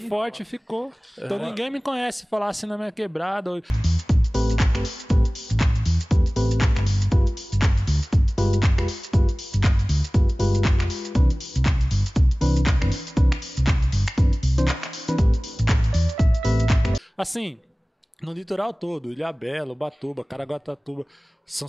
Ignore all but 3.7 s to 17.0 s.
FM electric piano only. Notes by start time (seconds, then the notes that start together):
4.34 A3 C4 G4 B4
4.75 A3 C4 G4 B4
5.10 A3 C4 G4 B4
6.11 A3 C4 G4 B4
6.36 A3 C4 G4 B4
7.12 G#3 F4 G4 B4
8.38 G#3 F4 G4 B4
8.78 G#3 F4 G4 B4
9.13 G#3 F4 G4 B4
10.14 G#3 F4 G4 B4
10.39 G#3 F4 G4 B4
11.15 E3 C4 D4 B4
12.41 E3 C4 D4 B4
12.81 E3 C4 D4 B4
13.17 E3 C4 D4 B4
14.17 E3 C4 D4 B4
14.58 E3 C4 D4 C5
15.08 E3 C4 D4 B4
15.18 A3 C4 G4 B4
16.44 A3 C4 G4 B4
16.85 A3 C4 G4 B4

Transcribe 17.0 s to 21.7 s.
Assim, no litoral todo, Ilhabela, Ubatuba, Caraguatatuba, São